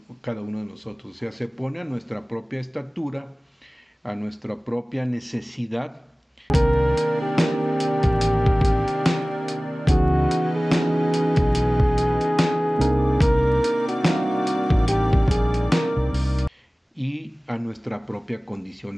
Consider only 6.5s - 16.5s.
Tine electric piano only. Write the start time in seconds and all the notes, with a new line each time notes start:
Already playing: D#3 A#3 C4 D4 G5
7.37 D#3 A#3 C4 D4 A#4
9.87 D#3 B3 C#4 D#4 G#4
9.93 E3
10.70 E3 B3 C#4 D#4 F#4
12.78 A#3 C4 D4 D#4 A#4
14.03 G3 C4 D4 D#4 F5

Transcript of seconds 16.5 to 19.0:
y a nuestra propia condición.